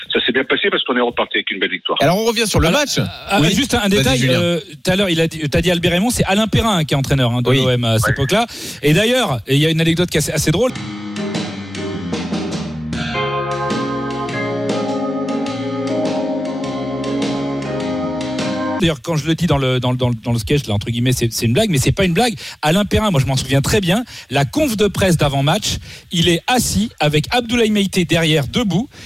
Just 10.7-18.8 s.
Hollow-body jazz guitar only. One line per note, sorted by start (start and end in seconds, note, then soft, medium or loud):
11.17 11.33 F3 medium
11.17 11.33 G#3 medium
11.17 11.33 D#4 medium
11.17 11.34 G4 medium
11.76 11.92 F3 medium
11.76 11.92 G#3 medium
11.76 11.92 D#4 medium
11.76 11.92 G4 medium
12.34 12.50 F3 medium
12.34 12.51 G#3 medium
12.34 12.51 D#4 medium
12.34 12.51 G4 medium
13.69 14.61 A#3 medium
13.69 14.61 C#4 medium
13.69 14.61 G#4 medium
13.69 14.61 C5 medium
15.28 15.44 A#3 medium
15.28 15.44 C#4 medium
15.28 15.45 G#4 medium
15.28 15.45 C5 medium
17.05 17.59 A#3 medium
17.05 17.59 C#4 medium
17.05 17.59 G#4 medium
17.05 17.60 C5 medium
17.62 17.79 F3 medium
17.62 17.79 G#3 medium
17.62 17.80 D#4 medium
17.62 17.80 G4 medium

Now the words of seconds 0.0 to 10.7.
ça s'est bien passé parce qu'on est reparti avec une belle victoire. Alors on revient sur le Alors, match. Ah, Oui. Juste un, détail. Euh, Tout à l'heure, il a dit, t'as dit Albert Raymond, c'est Alain Perrin qui est entraîneur hein, de Oui. l'OM à cette époque-là. Et d'ailleurs, il y a une anecdote qui est assez, assez drôle.